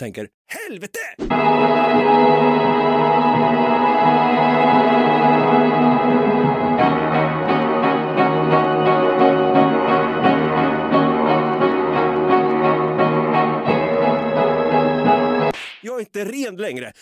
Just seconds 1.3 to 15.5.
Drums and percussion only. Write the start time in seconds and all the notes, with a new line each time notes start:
1.95 taiko
2.64 taiko
3.33 taiko
4.02 taiko
4.71 taiko
5.40 taiko
5.91 taiko mid
6.09 taiko low-mid
6.26 taiko high
6.44 taiko mid
6.61 taiko low
6.79 taiko
7.47 taiko
8.15 taiko
8.85 taiko
9.53 taiko
10.22 taiko
10.91 taiko
11.60 taiko
12.29 taiko
12.98 taiko
13.67 taiko
14.36 taiko
15.05 taiko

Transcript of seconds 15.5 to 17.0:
Jag är inte ren längre.